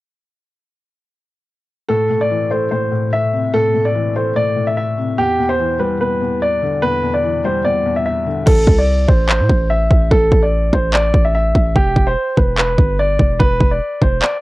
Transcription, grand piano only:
1.89 2.18 A4 loud
2.21 2.49 D5 medium
2.51 2.68 C5 medium
2.71 3.10 C5 medium
3.13 3.51 E5 medium
3.54 3.83 A4 loud
3.85 4.13 D5 medium
4.16 4.33 C5 medium
4.36 4.66 D5 medium
4.67 4.75 E5 medium
4.77 5.16 E5 medium
5.18 5.48 G4 loud
5.49 5.78 C5 medium
5.79 5.97 B4 medium
6.01 6.39 B4 medium
6.42 6.80 D5 medium
6.82 7.12 B4 loud
7.14 7.42 D5 medium
7.45 7.62 C5 medium
7.65 7.94 D5 medium
7.96 8.04 E5 medium
8.06 8.44 E5 medium
8.46 8.76 A4 loud
8.79 9.07 D5 medium
9.08 9.25 C5 medium
9.28 9.67 C5 medium
9.70 10.09 E5 medium
10.11 10.41 A4 loud
10.43 10.71 D5 medium
10.73 10.90 C5 medium
10.94 11.23 D5 medium
11.25 11.33 E5 medium
11.35 11.73 E5 medium
11.76 12.05 G4 loud
12.07 12.35 C5 medium
12.37 12.54 B4 medium
12.58 12.97 B4 medium
12.99 13.38 D5 medium
13.39 13.69 B4 loud
13.71 14.00 D5 medium
14.02 14.19 C5 medium
14.22 14.41 D5 medium

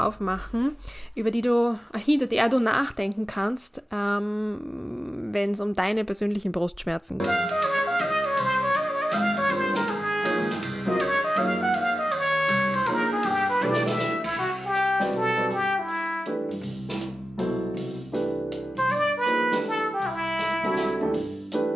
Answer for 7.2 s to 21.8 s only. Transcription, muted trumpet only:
7.27 7.49 F5 loud
7.51 7.66 D#5 loud
7.64 7.86 C#5 medium
7.87 8.02 F5 loud
8.01 8.27 D#5 medium
8.26 8.41 C#5 loud
8.39 8.62 C5 loud
8.63 8.78 C#5 loud
8.77 8.90 D#5 loud
8.89 9.03 C#5 medium
9.02 9.15 D#5 medium
9.13 9.37 F5 loud
9.37 9.52 C#5 medium
9.51 9.75 C5 medium
9.76 9.91 A#4 medium
9.89 10.50 G#4 medium
10.88 11.02 D#5 medium
11.01 11.24 C#5 loud
11.24 11.39 D#5 loud
11.38 11.62 F5 medium
11.63 11.76 F#5 loud
11.75 11.98 F5 loud
11.99 12.13 D#5 medium
12.12 12.77 C#5 medium
12.75 12.88 C5 loud
12.87 13.12 A#4 medium
13.12 13.27 G#4 loud
13.26 13.49 G4 medium
13.49 13.64 B4 medium
13.63 13.88 D5 medium
13.87 14.24 E5 loud
14.25 14.36 E4 medium
14.39 14.49 F#4 medium
14.65 15.10 G4 medium
15.17 15.54 A4 loud
15.53 15.80 G4 loud
15.79 16.27 E4 medium
18.78 18.93 C5 medium
18.91 19.14 D5 loud
19.17 19.62 B4 medium
19.67 19.88 A4 medium
19.94 20.08 G4 medium
20.07 21.04 E4 medium

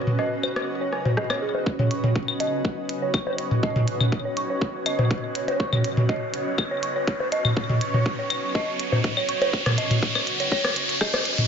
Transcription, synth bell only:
0.19 0.27 D#5 loud
0.81 0.89 C#5 medium
0.93 0.98 G#5 medium
1.06 1.09 C#5 medium
1.17 1.26 D#5 medium
1.30 1.33 C#5 medium
1.42 1.48 G#4 medium
1.79 1.87 C#5 medium
1.91 1.94 C#6 medium
2.04 2.07 C#5 medium
2.40 2.49 D#5 loud
3.02 3.10 C#5 medium
3.14 3.17 C#6 medium
3.27 3.30 C#5 medium
3.63 3.72 D#5 loud
4.25 4.33 C#5 medium
4.37 4.40 C#6 medium
4.50 4.53 C#5 medium
4.86 4.95 D#5 loud
5.48 5.56 C#5 medium
5.60 5.63 C#6 medium
5.73 5.76 C#5 medium
6.09 6.18 D#5 loud
6.71 6.79 C#5 medium
6.83 6.86 C#6 medium
6.96 6.99 C#5 medium
7.32 7.41 D#5 loud
7.94 8.02 C#5 medium
8.06 8.09 C#6 medium
8.19 8.22 C#5 medium
8.55 8.64 D#5 loud
9.17 9.25 C#5 medium
9.29 9.32 C#6 medium
9.42 9.45 C#5 medium
9.78 9.87 D#5 medium
10.40 10.48 C#5 medium
10.52 10.60 C#5 loud
10.65 10.68 C#5 medium
11.01 11.09 D#5 loud

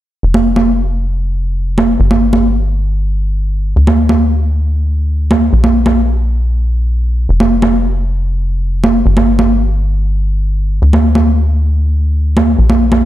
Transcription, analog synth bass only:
0.23 1.98 F1 medium
2.00 3.74 G1 medium
3.76 5.51 D2 medium
5.53 7.27 A#1 medium
7.29 9.03 F1 medium
9.06 10.80 G1 medium
10.82 12.56 D2 medium
12.59 13.05 A#1 medium

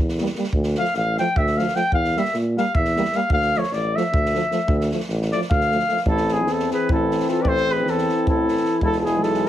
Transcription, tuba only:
0.00 0.29 E2 medium
0.54 0.77 D2 medium
0.95 1.18 A1 medium
1.36 1.67 D2 medium
1.93 2.16 E2 medium
2.34 2.57 A#2 medium
2.75 3.06 E2 medium
3.30 3.53 D2 medium
3.71 3.95 A1 medium
4.12 4.43 D2 medium
4.68 4.91 D2 medium
5.09 5.32 A1 medium
5.50 5.81 D2 medium
6.06 6.49 A1 loud
6.47 6.70 E2 medium
6.90 7.20 A1 medium
7.44 7.87 A1 medium
7.86 8.08 E2 medium
8.27 8.57 A1 medium
8.81 9.25 E1 loud
9.23 9.46 B1 medium

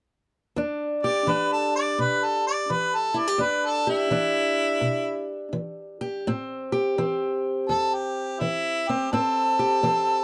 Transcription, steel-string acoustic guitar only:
0.56 1.22 E2 medium
0.56 1.28 D4 medium
1.04 3.14 G4 medium
1.27 1.93 E3 medium
1.27 3.38 D4 medium
1.98 2.64 B2 medium
2.70 3.36 E3 medium
3.14 3.28 E4 medium
3.28 3.40 G4 medium
3.38 4.05 E2 medium
3.38 4.10 D4 medium
3.87 6.01 G4 medium
4.11 4.77 E3 medium
4.11 6.22 D4 medium
4.81 5.48 B2 medium
5.53 6.19 E3 medium
6.01 6.30 G4 medium
6.27 6.92 A2 medium
6.27 6.98 C4 medium
6.72 9.16 G4 medium
6.98 7.63 E3 medium
6.98 8.86 C4 medium
7.69 8.34 E2 medium
8.41 9.06 E3 medium
8.89 9.09 C4 medium
9.13 9.77 A2 medium
9.13 9.83 C4 medium
9.59 10.23 G4 medium
9.83 10.23 E3 medium
9.83 10.23 C4 medium

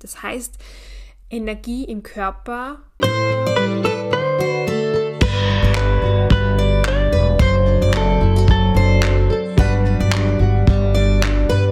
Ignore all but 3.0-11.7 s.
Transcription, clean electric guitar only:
3.03 3.56 C5 medium
3.56 3.64 B4 medium
3.85 3.92 A4 medium
4.13 4.50 C5 medium
4.50 4.64 B4 medium
5.23 5.76 B4 medium
5.77 6.27 B4 medium
6.32 6.87 B4 medium
6.88 7.41 D5 medium
7.42 7.97 C5 medium
7.97 8.50 A4 medium
8.51 9.28 A4 medium

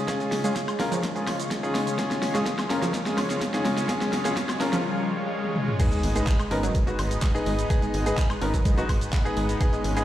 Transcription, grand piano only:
0.08 0.41 C#4 medium
0.08 0.41 F4 medium
0.08 0.41 G#4 loud
0.44 0.56 C#4 medium
0.44 0.56 F4 medium
0.44 0.56 G#4 medium
0.80 0.92 C#4 medium
0.80 0.92 F4 medium
0.80 0.92 A#4 medium
1.16 1.27 C#4 medium
1.16 1.27 F4 medium
1.16 1.27 G#4 medium
1.63 1.96 C#4 medium
1.63 1.96 F4 medium
1.63 1.96 G#4 loud
1.99 2.32 C#4 loud
1.99 2.32 F4 medium
1.99 2.32 G#4 loud
2.35 2.46 C#4 medium
2.35 2.46 F4 medium
2.35 2.46 G#4 medium
2.70 2.82 C#4 medium
2.70 2.82 F4 medium
2.70 2.82 A#4 medium
3.06 3.17 C#4 medium
3.06 3.17 F4 medium
3.06 3.18 G#4 medium
3.54 3.86 C#4 medium
3.54 3.86 F4 medium
3.54 3.86 G#4 loud
3.89 4.22 C#4 loud
3.89 4.22 F4 medium
3.89 4.22 G#4 loud
4.25 4.37 C#4 medium
4.25 4.37 F4 medium
4.25 4.37 G#4 medium
4.60 4.73 C#4 medium
4.60 4.73 F4 medium
4.60 4.73 A#4 medium
5.80 6.13 B3 medium
5.80 6.13 D#4 medium
5.80 6.13 G#4 loud
6.16 6.27 B3 medium
6.16 6.27 D#4 medium
6.16 6.27 G#4 medium
6.51 6.63 B3 medium
6.51 6.63 D#4 medium
6.51 6.63 A#4 medium
6.87 6.98 B3 medium
6.87 6.98 D#4 medium
6.87 6.98 F#4 medium
7.35 7.67 B3 medium
7.35 7.67 D#4 medium
7.35 7.67 G#4 loud
7.70 8.03 B3 loud
7.70 8.03 D#4 medium
7.70 8.03 G#4 loud
8.06 8.18 B3 medium
8.06 8.18 D#4 medium
8.06 8.18 G#4 medium
8.42 8.54 B3 medium
8.42 8.54 D#4 medium
8.42 8.54 A#4 medium
8.78 8.89 B3 medium
8.78 8.89 D#4 medium
8.78 8.89 F#4 medium
9.25 9.58 B3 medium
9.25 9.58 D#4 medium
9.25 9.58 G#4 loud
9.61 9.94 B3 loud
9.61 9.94 D#4 medium
9.61 9.94 G#4 loud
9.97 10.04 B3 medium
9.97 10.04 D#4 medium
9.97 10.04 G#4 medium

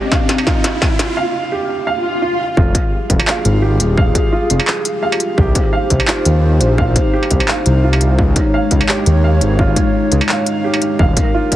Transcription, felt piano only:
0.12 0.45 F5 medium
0.46 0.63 F4 medium
1.17 1.50 F5 medium
1.52 1.69 G4 medium
1.87 2.20 F5 medium
2.22 2.39 F4 medium
2.57 2.74 F4 medium
3.27 3.61 F5 medium
3.62 3.79 G4 medium
3.97 4.31 F5 medium
4.32 4.49 F4 medium
5.03 5.36 F5 medium
5.38 5.54 G4 medium
5.73 6.06 F5 medium
6.08 6.25 F4 medium
6.78 7.12 F5 medium
7.13 7.30 G4 medium
7.49 7.82 F5 medium
7.84 8.00 F4 medium
8.54 8.87 F5 medium
8.89 9.06 G4 medium
9.24 9.57 F5 medium
9.59 9.76 F4 medium
10.29 10.63 F5 medium
10.64 10.81 G4 medium
10.99 11.33 F5 medium
11.34 11.51 F4 medium

